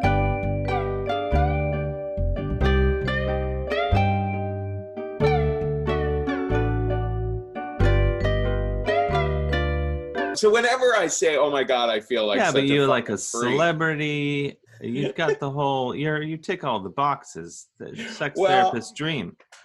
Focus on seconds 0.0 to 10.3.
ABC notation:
X:1
M:4/4
L:1/16
Q:"Swing" 1/4=93
K:Gphr
V:1 name="Ukulele"
[=Bg]4 [Ge]2 [Af]2 [Bg]6 z2 | [Gd]2 [Ge]4 [Af]2 [cg]8 | [=A=e]4 [^Fd]2 [_DA]2 [=D=B]6 z2 | [Fd]2 [Ge]4 [Af]2 [Ge]2 [Fd]4 [D=B]2 |]
V:2 name="Vibraphone"
d4 =B2 d2 d6 z2 | G2 c4 d2 e8 | =A4 A2 ^F2 F6 z2 | =B2 B4 d2 B2 B4 G2 |]
V:3 name="Ukulele"
[DG=Bd]4 [GB]2 [Dd]2 [DGBd]2 [DGd]4 [DGd]2 | [EGc]4 [EGc]2 [Ed]2 [EGc]2 [EG]4 [EG]2 | [D^F=Ad]4 [DFAd]2 F2 [DFAd]2 [DFd]4 [DFd]2 | [FG=B]4 [FGB]2 [DFB]2 [FGB]2 [DFB]4 [DFB]2 |]
V:4 name="Upright bass" clef=bass
G,,,2 G,,,6 D,,4- D,, F,,, G,,, =B,,, | C,,2 C,,6 G,,8 | D,,2 D,,6 =A,,,8 | G,,,2 G,,,6 D,,8 |]